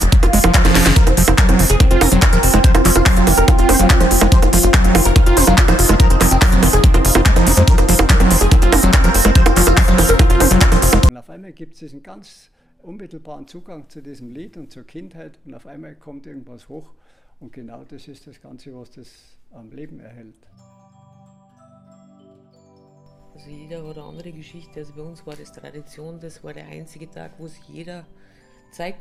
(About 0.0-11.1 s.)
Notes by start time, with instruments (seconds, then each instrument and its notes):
0.02 analog synth bass F1, closed hi-hat
0.12 acid bass F#3, kick, closed hi-hat, swell
0.23 analog synth bass F1, acid bass F4, closed hi-hat, high bongo
0.33 analog synth bass F1, acid bass G#3, open hi-hat
0.44 analog synth bass F1, acid bass F3, closed hi-hat, high bongo
0.54 acid bass F3, kick, clap, closed hi-hat
0.65 analog synth bass F1, acid bass F3, snare, closed hi-hat, high bongo
0.75 analog synth bass F1, snare, open hi-hat
0.86 analog synth bass F#1, acid bass D#3, snare, closed hi-hat
0.96 synth drone F3 C4, acid bass F3, supersaw synth A#4, kick, closed hi-hat
1.07 analog synth bass F1, supersaw synth C4, closed hi-hat, high bongo
1.17 analog synth bass F1, acid bass F3, supersaw synth C4, open hi-hat
1.28 analog synth bass F1, supersaw synth C4, closed hi-hat, high bongo
1.38 acid bass F#3, supersaw synth A#4, kick, clap, closed hi-hat
1.49 analog synth bass F1, supersaw synth C4, closed hi-hat, high bongo
1.59 analog synth bass F1, acid bass D#3, supersaw synth C4, open hi-hat
1.70 analog synth bass F1, supersaw synth G#4, closed hi-hat
1.80 acid bass F#3, supersaw synth C4, kick, closed hi-hat, high bongo
1.91 analog synth bass F1, supersaw synth C4, acid bass F4, closed hi-hat
2.01 analog synth bass F1, acid bass C4, supersaw synth A#4, open hi-hat, high bongo
2.12 analog synth bass F1, acid bass F#3, supersaw synth C4, closed hi-hat
2.22 supersaw synth C4, kick, clap, closed hi-hat, high bongo
2.33 analog synth bass D#1, acid bass F3, supersaw synth A#4, closed hi-hat
2.43 analog synth bass F1, supersaw synth C4, open hi-hat
2.54 analog synth bass F1, acid bass G#3, supersaw synth C4, closed hi-hat, high bongo
2.64 acid bass F3, supersaw synth C5, kick, closed hi-hat
2.75 analog synth bass F1, supersaw synth F4, closed hi-hat, high bongo
2.85 analog synth bass F1, acid bass F3, supersaw synth F4, clap, open hi-hat
2.96 analog synth bass F1, supersaw synth F4, closed hi-hat, high bongo
3.06 acid bass F#3, supersaw synth C5, kick, clap, open hi-hat
3.17 analog synth bass F1, supersaw synth F4, closed hi-hat
3.27 analog synth bass F1, acid bass D#3, supersaw synth F4, open hi-hat, high bongo
3.38 analog synth bass F1, supersaw synth A#4, closed hi-hat
3.48 acid bass F#3, supersaw synth F4, kick, closed hi-hat, high bongo
3.58 analog synth bass F1, acid bass F4, supersaw synth F4, closed hi-hat
3.69 analog synth bass F1, acid bass C4, supersaw synth C5, open hi-hat, high bongo
3.79 analog synth bass F1, acid bass F#3, supersaw synth F4, closed hi-hat
3.90 supersaw synth F4, kick, clap, closed hi-hat
4.00 analog synth bass D#1, acid bass F3, supersaw synth C5, closed hi-hat, high bongo
4.11 analog synth bass F1, supersaw synth F4, open hi-hat
4.21 analog synth bass F1, acid bass G#3, supersaw synth F4, closed hi-hat, high bongo
4.32 acid bass F3, synth drone D#4, supersaw synth C5, kick, closed hi-hat
4.42 analog synth bass F1, supersaw synth F4, closed hi-hat, high bongo
4.53 analog synth bass F1, acid bass F3, supersaw synth F4, open hi-hat
4.63 analog synth bass F1, supersaw synth F4, closed hi-hat
4.74 acid bass F#3, supersaw synth C5, kick, clap, closed hi-hat, high bongo
4.84 analog synth bass F1, supersaw synth F4, closed hi-hat
4.95 analog synth bass F1, acid bass D#3, supersaw synth F4, open hi-hat, high bongo
5.05 analog synth bass F1, supersaw synth A#4, closed hi-hat
5.16 acid bass F#3, supersaw synth F4, kick, closed hi-hat, high bongo
5.26 analog synth bass F1, acid bass F4, supersaw synth F4, closed hi-hat
5.37 analog synth bass F1, acid bass C4, supersaw synth C5, open hi-hat
5.47 analog synth bass F1, acid bass F#3, supersaw synth F4, closed hi-hat, high bongo
5.58 supersaw synth F4, kick, clap, closed hi-hat
5.68 analog synth bass D#1, acid bass F3, supersaw synth C5, closed hi-hat, high bongo
5.79 analog synth bass F1, supersaw synth F4, open hi-hat
5.89 analog synth bass F1, acid bass G#3, supersaw synth F4, closed hi-hat, high bongo
6.00 acid bass F3, supersaw synth A#4, kick, closed hi-hat
6.10 analog synth bass F1, supersaw synth C4, closed hi-hat
6.21 analog synth bass F1, acid bass F3, supersaw synth C4, clap, open hi-hat, high bongo
6.31 analog synth bass F1, supersaw synth C4, closed hi-hat
6.42 acid bass F#3, supersaw synth A#4, kick, clap, open hi-hat, high bongo
6.52 analog synth bass F1, supersaw synth C4, closed hi-hat
6.63 analog synth bass F1, acid bass D#3, supersaw synth C4, open hi-hat, high bongo
6.73 analog synth bass F1, supersaw synth G#4, closed hi-hat
6.84 acid bass F#3, supersaw synth C4, kick, closed hi-hat
6.94 analog synth bass F1, supersaw synth C4, acid bass F4, closed hi-hat, high bongo
7.05 analog synth bass F1, supersaw synth F4, open hi-hat
7.15 analog synth bass F1, supersaw synth C4, acid bass F4, closed hi-hat, high bongo
7.26 acid bass G#3, supersaw synth C4, kick, clap, closed hi-hat
7.36 analog synth bass F1, acid bass F3, supersaw synth D#4, closed hi-hat, high bongo
7.47 analog synth bass F1, supersaw synth C4, acid bass F#4, open hi-hat
7.57 analog synth bass F2, acid bass G#3, supersaw synth C4, closed hi-hat
7.68 acid bass F3, synth drone C4, supersaw synth A#4, kick, closed hi-hat
7.78 analog synth bass F1, supersaw synth C4, closed hi-hat, high bongo
7.88 analog synth bass F1, acid bass F3, supersaw synth C4, open hi-hat
7.99 analog synth bass F1, supersaw synth C4, closed hi-hat, high bongo
8.09 acid bass F#3, supersaw synth A#4, kick, clap, closed hi-hat
8.20 analog synth bass F1, acid bass F#3, supersaw synth C4, closed hi-hat, high bongo
8.31 analog synth bass F1, acid bass D#3, supersaw synth C4, open hi-hat
8.41 analog synth bass F1, supersaw synth G#4, closed hi-hat
8.51 acid bass F#3, supersaw synth C4, kick, closed hi-hat, high bongo
8.62 analog synth bass F1, supersaw synth C4, acid bass F4, closed hi-hat
8.72 analog synth bass F1, acid bass C4, supersaw synth A#4, open hi-hat, high bongo
8.83 analog synth bass F1, acid bass F#3, supersaw synth C4, closed hi-hat
8.93 supersaw synth C4, kick, clap, closed hi-hat, high bongo
9.04 analog synth bass D#1, acid bass F3, supersaw synth A#4, closed hi-hat
9.14 analog synth bass F1, supersaw synth C4, open hi-hat
9.25 analog synth bass F1, acid bass G#3, supersaw synth C4, closed hi-hat, high bongo
9.35 acid bass F3, supersaw synth C5, kick, closed hi-hat
9.46 analog synth bass F1, supersaw synth F4, closed hi-hat, high bongo
9.56 analog synth bass F1, acid bass F3, supersaw synth F4, clap, open hi-hat
9.67 analog synth bass F1, supersaw synth F4, closed hi-hat, high bongo
9.77 acid bass F#3, supersaw synth C5, kick, clap, open hi-hat
9.88 analog synth bass F1, acid bass F#3, supersaw synth F4, closed hi-hat
9.98 analog synth bass F1, acid bass D#3, supersaw synth F4, open hi-hat, high bongo
10.09 analog synth bass F1, supersaw synth A#4, closed hi-hat
10.19 acid bass F#3, supersaw synth F4, kick, closed hi-hat, high bongo
10.30 analog synth bass F1, acid bass F4, supersaw synth F4, closed hi-hat
10.40 analog synth bass F1, acid bass C4, supersaw synth C5, open hi-hat, high bongo
10.51 analog synth bass F1, acid bass F#3, supersaw synth F4, closed hi-hat
10.61 supersaw synth F4, kick, clap, closed hi-hat
10.72 analog synth bass D#1, acid bass F3, supersaw synth C5, closed hi-hat, high bongo
10.82 analog synth bass F1, supersaw synth F4, open hi-hat
10.93 analog synth bass F1, acid bass G#3, supersaw synth F4, closed hi-hat, high bongo
11.03 acid bass F3, synth drone D#4, supersaw synth C5, kick, closed hi-hat